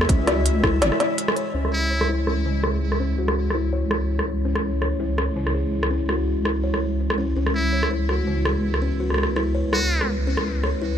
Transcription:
0.00 1.51 G#3 medium
0.00 1.51 E4 medium
0.00 1.54 E5 medium
0.00 cross-stick medium
0.09 0.63 C#2 loud
0.09 0.20 C#4 loud
0.09 kick loud
0.09 closed hi-hat medium
0.27 0.45 F#4 medium
0.27 cross-stick medium
0.27 snare medium
0.27 closed hi-hat soft
0.46 closed hi-hat medium
0.63 0.83 C#2 medium
0.63 0.80 E4 loud
0.63 kick medium
0.63 cross-stick medium
0.81 0.91 G#1 loud
0.81 0.99 C#5 medium
0.81 snare loud
0.81 closed hi-hat medium
0.92 cross-stick medium
1.00 1.17 G#3 medium
1.00 snare medium
1.00 closed hi-hat soft
1.18 closed hi-hat medium
1.28 cross-stick medium
1.36 1.53 C#5 medium
1.36 closed hi-hat soft
1.54 7.35 C#2 medium
1.54 10.97 G#3 medium
1.54 1.66 C#4 medium
1.54 10.97 E4 medium
1.54 7.34 C#5 medium
1.65 cross-stick soft
1.73 2.09 E4 medium
1.91 2.07 C#5 medium
2.01 cross-stick medium
2.09 2.26 E4 medium
2.27 2.44 C#4 medium
2.27 cross-stick soft
2.46 2.62 C#3 medium
2.64 2.98 G#4 medium
2.64 cross-stick medium
2.92 cross-stick soft
3.00 3.11 C#4 medium
3.18 3.36 F#4 medium
3.28 cross-stick medium
3.50 cross-stick soft
3.54 3.71 E4 medium
3.73 3.90 C#5 medium
3.91 cross-stick medium
4.19 cross-stick soft
4.45 4.57 C#4 medium
4.55 cross-stick medium
4.81 4.98 C#5 medium
4.81 cross-stick soft
5.00 5.16 E4 medium
5.18 5.35 C#4 medium
5.18 cross-stick medium
5.36 5.53 C#3 medium
5.47 cross-stick soft
5.54 5.89 G#4 medium
5.83 cross-stick medium
5.91 6.02 C#4 medium
6.09 6.26 F#4 medium
6.09 cross-stick soft
6.45 6.62 E4 medium
6.45 cross-stick medium
6.64 6.81 C#5 medium
6.74 cross-stick soft
7.10 cross-stick medium
7.18 7.35 C#4 medium
7.36 10.97 C#2 medium
7.36 7.48 C#4 medium
7.36 10.97 B4 medium
7.46 cross-stick soft
7.55 7.91 E4 medium
7.73 7.89 C#5 medium
7.83 cross-stick medium
7.91 8.08 E4 medium
8.09 8.26 F#4 medium
8.09 cross-stick soft
8.27 8.44 C#3 medium
8.45 8.80 G#4 medium
8.45 cross-stick medium
8.74 cross-stick soft
8.82 8.93 C#4 medium
9.00 9.17 F#4 medium
9.10 cross-stick soft
9.14 cross-stick soft
9.18 cross-stick soft
9.23 cross-stick medium
9.36 9.53 E4 medium
9.36 cross-stick soft
9.55 9.72 C#5 medium
9.73 10.09 F#4 medium
9.73 cross-stick medium
10.01 cross-stick soft
10.27 10.39 C#4 medium
10.37 cross-stick medium
10.64 10.80 C#5 medium
10.64 cross-stick medium
10.82 10.97 E4 medium

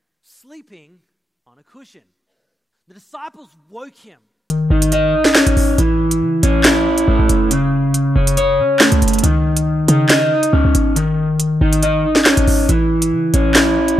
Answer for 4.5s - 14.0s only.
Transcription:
4.50 4.67 G#1 loud
4.50 5.13 D#3 loud
4.70 5.44 G#1 loud
4.70 5.78 D#4 medium
4.82 closed hi-hat medium
4.92 5.79 D#5 loud
4.92 closed hi-hat medium
5.25 snare medium
5.35 5.78 C#4 medium
5.35 snare loud
5.35 clap medium
5.47 5.56 G#1 loud
5.47 closed hi-hat medium
5.57 5.77 G#1 loud
5.57 open hi-hat medium
5.78 6.23 A1 loud
5.78 6.87 E3 medium
5.78 closed hi-hat medium
6.11 closed hi-hat medium
6.22 6.42 C#3 loud
6.43 7.05 A1 loud
6.43 7.51 C#4 loud
6.43 closed hi-hat medium
6.64 7.51 E4 loud
6.64 snare loud
6.64 clap medium
6.64 closed hi-hat medium
6.98 closed hi-hat medium
7.08 7.19 G#1 loud
7.08 7.51 A3 medium
7.19 7.29 A1 loud
7.29 8.12 F#1 loud
7.29 closed hi-hat medium
7.51 8.59 C#3 loud
7.51 closed hi-hat medium
7.94 closed hi-hat medium
8.16 8.60 F#1 loud
8.16 9.24 C#4 medium
8.27 closed hi-hat medium
8.37 9.24 C#5 loud
8.37 closed hi-hat medium
8.59 8.90 C#3 loud
8.80 9.24 A3 medium
8.80 snare loud
8.80 clap medium
8.92 9.01 C#2 loud
8.92 closed hi-hat medium
9.02 9.23 F#1 loud
9.02 closed hi-hat medium
9.08 closed hi-hat medium
9.13 closed hi-hat medium
9.19 closed hi-hat medium
9.23 9.86 C#2 loud
9.23 10.31 D#3 medium
9.23 closed hi-hat medium
9.57 closed hi-hat medium
9.88 10.51 C#3 loud
9.88 10.96 D#4 medium
9.88 closed hi-hat medium
10.09 10.96 D#5 loud
10.09 snare loud
10.09 clap loud
10.09 closed hi-hat medium
10.43 closed hi-hat medium
10.53 10.64 C#2 loud
10.53 10.96 C#4 medium
10.65 10.74 C#2 loud
10.75 11.58 G#1 loud
10.75 closed hi-hat medium
10.96 12.04 D#3 medium
10.96 closed hi-hat medium
11.40 closed hi-hat medium
11.61 12.34 G#1 loud
11.61 12.69 D#4 medium
11.73 closed hi-hat medium
11.83 12.69 D#5 loud
11.83 closed hi-hat medium
12.16 snare medium
12.25 12.69 C#4 medium
12.25 snare loud
12.25 clap medium
12.37 12.47 G#1 loud
12.37 closed hi-hat medium
12.47 12.68 G#1 loud
12.47 open hi-hat medium
12.69 13.14 A1 loud
12.69 13.77 E3 medium
12.69 closed hi-hat medium
13.02 closed hi-hat medium
13.12 13.33 C#3 loud
13.34 13.96 A1 loud
13.34 13.99 C#4 medium
13.34 closed hi-hat medium
13.55 13.99 E4 loud
13.55 snare loud
13.55 clap medium
13.55 closed hi-hat medium
13.88 closed hi-hat medium

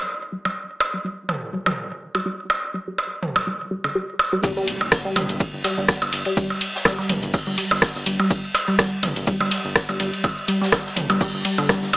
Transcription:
0.00 downlifter medium
0.32 0.38 G3 medium
0.45 0.50 G3 medium
0.45 percussion blips soft
0.80 percussion blips medium
0.94 0.99 G3 medium
1.05 1.11 G3 medium
1.29 mid tom medium
1.29 percussion blips soft
1.53 1.59 G3 medium
1.66 1.71 G3 medium
1.66 mid tom medium
1.66 percussion blips medium
2.15 2.20 G3 medium
2.15 percussion blips soft
2.26 2.32 G3 medium
2.50 percussion blips medium
2.74 2.80 G3 medium
2.88 2.92 G3 medium
2.98 percussion blips soft
3.23 mid tom medium
3.36 3.41 G3 medium
3.36 percussion blips medium
3.47 3.53 G3 medium
3.71 3.75 G3 medium
3.84 3.92 D3 medium
3.84 percussion blips soft
3.95 4.01 G3 medium
4.19 percussion blips medium
4.33 4.38 G3 medium
4.43 4.50 G3 medium
4.43 kick loud
4.43 ride medium
4.43 impact medium
4.43 cabasa medium
4.57 4.62 G3 medium
4.57 cabasa soft
4.68 open hi-hat medium
4.68 ride medium
4.81 percussion blips soft
4.92 kick loud
4.92 cross-stick loud
4.92 snare loud
4.92 ride medium
4.92 cabasa medium
5.05 5.10 G3 medium
5.16 5.27 G1 loud
5.16 5.22 G3 medium
5.16 mid tom medium
5.16 open hi-hat medium
5.16 ride medium
5.16 percussion blips medium
5.29 5.39 G1 loud
5.29 open hi-hat soft
5.29 cabasa soft
5.40 kick loud
5.40 ride medium
5.40 cabasa medium
5.53 5.63 G1 medium
5.64 5.70 G3 medium
5.64 snare soft
5.64 open hi-hat medium
5.64 ride medium
5.64 percussion blips soft
5.78 5.87 G1 medium
5.78 5.83 G3 medium
5.88 kick loud
5.88 cross-stick medium
5.88 snare loud
5.88 ride medium
5.88 cabasa medium
6.02 6.11 G1 medium
6.02 cabasa soft
6.02 percussion blips medium
6.13 6.24 G1 medium
6.13 open hi-hat medium
6.13 ride medium
6.25 6.31 G3 medium
6.25 ride soft
6.37 6.43 G3 medium
6.37 kick loud
6.37 ride medium
6.37 cabasa medium
6.50 cabasa soft
6.50 percussion blips soft
6.61 open hi-hat medium
6.61 ride medium
6.75 snare medium
6.85 6.91 G3 medium
6.85 kick loud
6.85 cross-stick medium
6.85 snare loud
6.85 ride medium
6.85 cabasa medium
6.85 percussion blips medium
6.99 7.04 G3 medium
6.99 snare medium
7.09 7.21 G1 loud
7.09 mid tom medium
7.09 open hi-hat medium
7.09 ride medium
7.23 7.32 G1 loud
7.23 open hi-hat soft
7.23 cabasa soft
7.34 kick loud
7.34 open hi-hat medium
7.34 cabasa medium
7.34 percussion blips soft
7.47 7.56 G1 medium
7.47 7.52 G3 medium
7.58 7.64 G3 medium
7.58 open hi-hat medium
7.58 ride medium
7.71 7.80 G1 medium
7.71 percussion blips medium
7.82 kick loud
7.82 cross-stick medium
7.82 snare loud
7.82 ride medium
7.82 cabasa medium
7.95 8.05 G1 medium
7.95 snare soft
7.95 cabasa soft
8.06 8.18 G1 medium
8.06 8.12 G3 medium
8.06 open hi-hat loud
8.06 ride medium
8.20 8.25 G3 medium
8.20 percussion blips soft
8.30 kick loud
8.30 ride medium
8.30 cabasa medium
8.44 cabasa soft
8.55 open hi-hat medium
8.55 ride medium
8.55 percussion blips medium
8.68 8.73 G3 medium
8.79 8.85 G3 medium
8.79 kick loud
8.79 cross-stick medium
8.79 snare loud
8.79 ride medium
8.79 cabasa medium
9.03 9.14 G1 loud
9.03 mid tom medium
9.03 open hi-hat loud
9.03 ride medium
9.03 percussion blips soft
9.16 9.26 G1 loud
9.16 open hi-hat soft
9.16 cabasa soft
9.27 9.33 G3 medium
9.27 kick loud
9.27 ride medium
9.27 cabasa medium
9.40 9.50 G1 medium
9.40 9.45 G3 medium
9.40 percussion blips medium
9.51 snare soft
9.51 open hi-hat medium
9.51 ride medium
9.65 9.74 G1 medium
9.75 kick loud
9.75 cross-stick loud
9.75 snare loud
9.75 ride medium
9.75 cabasa medium
9.89 9.98 G1 medium
9.89 9.94 G3 medium
9.89 cabasa soft
9.89 percussion blips soft
10.00 10.11 G1 loud
10.00 10.06 G3 medium
10.00 open hi-hat loud
10.00 ride medium
10.13 ride soft
10.24 kick loud
10.24 ride medium
10.24 cabasa medium
10.24 percussion blips medium
10.37 cabasa soft
10.48 10.54 G3 medium
10.48 open hi-hat medium
10.48 ride medium
10.61 10.66 G3 medium
10.61 snare medium
10.72 kick loud
10.72 cross-stick medium
10.72 snare loud
10.72 ride medium
10.72 cabasa medium
10.72 percussion blips soft
10.86 snare soft
10.96 11.08 G1 loud
10.96 mid tom medium
10.96 open hi-hat loud
10.96 ride medium
11.10 11.19 G1 loud
11.10 11.15 G3 medium
11.10 open hi-hat soft
11.10 cabasa soft
11.10 percussion blips medium
11.21 11.27 G3 medium
11.21 kick loud
11.21 open hi-hat medium
11.21 cabasa medium
11.34 11.43 G1 medium
11.44 11.49 G3 medium
11.44 open hi-hat loud
11.44 ride medium
11.58 11.68 G1 medium
11.58 11.66 D3 medium
11.58 percussion blips soft
11.69 11.75 G3 medium
11.69 kick loud
11.69 cross-stick medium
11.69 snare loud
11.69 ride medium
11.69 cabasa medium
11.82 11.92 G1 medium
11.82 snare soft
11.82 cabasa soft
11.93 11.97 G1 medium
11.93 open hi-hat loud
11.93 ride medium
11.93 percussion blips medium

